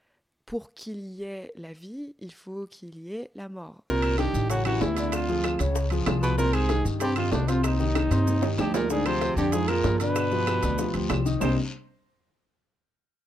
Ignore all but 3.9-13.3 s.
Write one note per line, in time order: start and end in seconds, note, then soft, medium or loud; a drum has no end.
3.90 4.28 C2 medium
3.90 4.15 A#2 medium
3.90 4.13 C3 medium
3.90 4.13 C4 medium
3.90 4.16 A#4 loud
3.90 4.13 C5 medium
4.02 high timbale medium
4.02 claves medium
4.02 maracas soft
4.18 4.47 G2 medium
4.18 4.44 D#3 medium
4.18 4.45 D#4 medium
4.18 4.48 G4 loud
4.18 4.45 G4 medium
4.18 high bongo medium
4.18 high timbale medium
4.18 low timbale medium
4.18 short guiro medium
4.18 maracas soft
4.34 4.78 A1 loud
4.34 short guiro medium
4.34 maracas medium
4.50 4.65 F#2 medium
4.50 4.63 C#3 medium
4.50 4.63 C#4 medium
4.50 4.65 F#4 medium
4.50 4.63 C#5 medium
4.50 high bongo medium
4.50 high timbale medium
4.50 long guiro medium
4.50 maracas medium
4.65 4.82 F#2 medium
4.65 4.91 E3 medium
4.65 4.92 E4 medium
4.65 4.83 F#4 medium
4.65 4.92 G4 medium
4.65 high timbale medium
4.65 claves medium
4.65 maracas soft
4.81 5.54 D2 medium
4.81 5.15 E2 medium
4.81 5.15 E4 medium
4.81 high bongo medium
4.81 low bongo medium
4.81 low timbale medium
4.81 short guiro medium
4.81 maracas soft
4.96 5.22 D3 medium
4.96 5.23 D4 medium
4.96 5.23 D5 medium
4.96 high timbale medium
4.96 short guiro medium
4.96 maracas medium
5.12 5.60 F2 medium
5.12 5.60 F4 medium
5.12 high bongo medium
5.12 high timbale medium
5.12 long guiro medium
5.12 claves medium
5.12 maracas medium
5.29 5.41 F3 medium
5.29 5.42 F4 medium
5.29 5.42 G#4 medium
5.29 high bongo soft
5.29 maracas soft
5.44 5.57 F3 medium
5.44 5.57 F4 medium
5.44 5.58 G#4 medium
5.44 high bongo medium
5.44 high timbale medium
5.44 low timbale medium
5.44 short guiro medium
5.44 claves medium
5.44 maracas soft
5.59 6.03 C#2 loud
5.59 5.85 C#3 medium
5.59 5.86 C#4 medium
5.59 5.86 C#5 medium
5.59 high bongo soft
5.59 high timbale medium
5.59 short guiro medium
5.59 maracas medium
5.75 high bongo medium
5.75 long guiro medium
5.75 maracas medium
5.90 6.04 F3 medium
5.90 6.04 F4 medium
5.90 6.04 G#4 medium
5.90 high timbale medium
5.90 maracas soft
6.06 6.80 C2 medium
6.06 6.33 F3 medium
6.06 6.33 F4 medium
6.06 6.33 G#4 medium
6.06 high bongo medium
6.06 low bongo medium
6.06 high timbale loud
6.06 low timbale medium
6.06 short guiro medium
6.06 claves medium
6.06 maracas soft
6.23 6.37 B2 medium
6.23 6.37 B4 medium
6.23 high bongo soft
6.23 short guiro medium
6.23 maracas medium
6.38 6.54 A#2 medium
6.38 6.64 C3 medium
6.38 6.64 C4 medium
6.38 6.55 A#4 loud
6.38 6.64 C5 medium
6.38 high bongo medium
6.38 long guiro medium
6.38 maracas medium
6.53 6.85 G#2 medium
6.53 6.85 G#4 loud
6.53 high timbale medium
6.53 claves medium
6.53 maracas soft
6.69 6.96 D#3 medium
6.69 6.96 D#4 medium
6.69 6.96 G4 medium
6.69 high bongo medium
6.69 high timbale medium
6.69 low timbale medium
6.69 short guiro medium
6.69 maracas soft
6.85 7.29 G2 loud
6.85 short guiro medium
6.85 maracas medium
7.00 7.15 G2 medium
7.00 7.14 C3 medium
7.00 7.14 C4 medium
7.00 7.16 G4 loud
7.00 7.14 C5 medium
7.00 high bongo medium
7.00 high timbale medium
7.00 long guiro medium
7.00 maracas medium
7.16 7.31 F2 medium
7.16 7.42 D#3 medium
7.16 7.43 D#4 medium
7.16 7.32 F4 medium
7.16 7.43 G4 medium
7.16 high timbale medium
7.16 claves medium
7.16 maracas soft
7.32 8.05 C2 medium
7.32 7.51 D2 medium
7.32 7.50 D4 medium
7.32 high bongo medium
7.32 low bongo medium
7.32 low timbale medium
7.32 short guiro medium
7.32 maracas soft
7.48 7.64 F2 medium
7.48 7.74 C3 medium
7.48 7.74 C4 medium
7.48 7.63 F4 medium
7.48 7.74 C5 medium
7.48 high timbale medium
7.48 short guiro medium
7.48 maracas medium
7.63 8.55 D#2 medium
7.63 8.54 D#4 medium
7.63 high bongo medium
7.63 high timbale medium
7.63 long guiro medium
7.63 claves medium
7.63 maracas medium
7.80 7.93 D#3 medium
7.80 7.93 D#4 medium
7.80 7.93 G4 medium
7.80 high bongo soft
7.80 maracas soft
7.95 8.08 D#3 medium
7.95 8.08 D#4 medium
7.95 8.08 G4 medium
7.95 high bongo medium
7.95 high timbale medium
7.95 low timbale medium
7.95 short guiro medium
7.95 claves medium
7.95 maracas soft
8.11 8.55 G2 loud
8.11 8.37 C3 medium
8.11 8.37 C4 medium
8.11 8.37 C5 medium
8.11 high timbale medium
8.11 short guiro medium
8.11 maracas medium
8.27 low bongo medium
8.27 long guiro medium
8.27 maracas medium
8.42 8.56 D#3 medium
8.42 8.56 D#4 medium
8.42 8.56 G4 medium
8.42 low bongo loud
8.42 high timbale loud
8.42 maracas soft
8.58 9.31 D2 medium
8.58 8.74 G2 medium
8.58 8.85 F3 medium
8.58 8.85 D#4 medium
8.58 8.85 G4 medium
8.58 8.74 G4 medium
8.58 low bongo medium
8.58 low timbale medium
8.58 short guiro medium
8.58 claves medium
8.58 maracas soft
8.74 8.89 A#2 medium
8.74 8.89 A#4 medium
8.74 low bongo loud
8.74 low timbale loud
8.74 short guiro medium
8.74 maracas medium
8.90 9.08 G#2 medium
8.90 9.03 D3 medium
8.90 9.03 D4 medium
8.90 9.08 G#4 loud
8.90 9.03 D5 medium
8.90 high bongo medium
8.90 long guiro medium
8.90 maracas medium
9.06 9.37 C3 medium
9.06 9.32 F3 medium
9.06 9.32 F4 medium
9.06 9.32 G#4 medium
9.06 9.36 C5 loud
9.06 high timbale medium
9.06 claves medium
9.06 maracas soft
9.21 high bongo medium
9.21 high timbale medium
9.21 low timbale medium
9.21 short guiro medium
9.21 maracas soft
9.36 9.81 F2 loud
9.36 9.55 G2 medium
9.36 9.50 D3 medium
9.36 9.50 D4 medium
9.36 9.53 G4 medium
9.36 9.51 D5 medium
9.36 short guiro medium
9.36 maracas medium
9.52 9.71 G#2 medium
9.52 9.66 F3 medium
9.52 9.66 F4 medium
9.52 9.70 G#4 loud
9.52 9.66 G#4 medium
9.52 high bongo medium
9.52 high timbale medium
9.52 long guiro medium
9.52 maracas medium
9.68 10.00 A#2 medium
9.68 9.95 F3 medium
9.68 9.95 F4 medium
9.68 9.95 G#4 medium
9.68 9.98 A#4 medium
9.68 high timbale medium
9.68 claves medium
9.68 maracas soft
9.84 10.57 G2 medium
9.84 high bongo medium
9.84 low bongo medium
9.84 low timbale medium
9.84 short guiro medium
9.84 maracas soft
9.99 11.06 B2 medium
9.99 10.26 D3 medium
9.99 10.26 D4 medium
9.99 11.05 B4 loud
9.99 10.26 D5 medium
9.99 high timbale medium
9.99 short guiro medium
9.99 maracas medium
10.16 high bongo medium
10.16 high timbale medium
10.16 long guiro medium
10.16 claves medium
10.16 maracas medium
10.31 10.57 F3 medium
10.31 10.58 F4 medium
10.31 10.58 G4 medium
10.31 high bongo soft
10.31 maracas soft
10.47 high bongo medium
10.47 high timbale loud
10.47 low timbale medium
10.47 short guiro medium
10.47 claves medium
10.47 maracas soft
10.62 10.92 D2 medium
10.62 10.76 D3 medium
10.62 10.76 D4 medium
10.62 10.76 D5 medium
10.62 high bongo soft
10.62 high timbale medium
10.62 short guiro medium
10.62 maracas medium
10.78 10.92 F3 medium
10.78 10.92 F4 medium
10.78 10.92 G4 medium
10.78 high bongo medium
10.78 long guiro medium
10.78 maracas medium
10.94 11.09 D2 medium
10.94 11.20 F3 medium
10.94 11.20 F4 medium
10.94 11.21 G4 medium
10.94 high timbale medium
10.94 maracas soft
11.10 11.38 C2 medium
11.10 high bongo medium
11.10 low bongo medium
11.10 high timbale medium
11.10 low timbale medium
11.10 short guiro medium
11.10 claves medium
11.10 maracas soft
11.25 11.38 D#3 medium
11.25 11.39 D#4 medium
11.25 11.39 D#5 medium
11.25 high bongo soft
11.25 short guiro medium
11.25 maracas medium
11.40 11.56 C2 medium
11.40 11.55 C3 medium
11.40 11.56 C3 medium
11.40 11.56 G3 medium
11.40 11.56 A#3 medium
11.40 11.56 C4 medium
11.40 11.56 D4 medium
11.40 11.56 D#4 loud
11.40 11.56 C5 medium
11.40 low bongo medium
11.40 low timbale medium
11.40 long guiro medium
11.40 claves medium
11.40 maracas loud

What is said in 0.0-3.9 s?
pour qu'il y ait la vie, il faut qu'il y ait la mort.